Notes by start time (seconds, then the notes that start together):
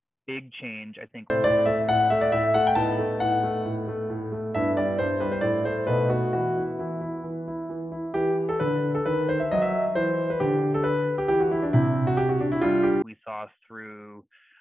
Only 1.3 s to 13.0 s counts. Already playing: A3 C4 E4 C5
1.44 A2 D5
1.66 A3 E5
1.89 A2 F#5
2.10 A3 E5
2.21 D5
2.32 A2 E5
2.54 A3 F#5
2.67 G5
2.75 A2 B3 D#4 A5
2.99 A3
3.20 A2 F#5
3.43 A3
3.66 A2
3.88 A3
4.10 A2
4.32 A3
4.55 G2 B3 E4 E5
4.77 G3 D5
4.99 G2 C5
5.20 G3 B4
5.32 C5
5.41 A2 A3 E4 D5
5.65 A3 C5
5.87 B2 A3 D#4 B4
6.10 B3 F#4
6.33 E3 B3 E4 F#4
6.58 E4
6.79 E3 E4
7.01 E4
7.24 E3
7.48 E4
7.69 E3
7.92 E4
8.14 E3 G4
8.49 A4
8.60 D3 B4
8.95 A4
9.06 D#3 B4
9.29 C5
9.40 E5
9.51 F#3 D#5
9.62 E5
9.95 E3 C5
10.30 B4
10.40 D3 G4
10.74 A4
10.84 B4
11.18 G4
11.28 E3 G4
11.40 F#4
11.51 E4
11.62 D4
11.73 C3 C4 E4
12.07 F#4
12.17 G4
12.29 F#4
12.41 D4
12.52 E4
12.61 G3 D4 F4
12.83 G4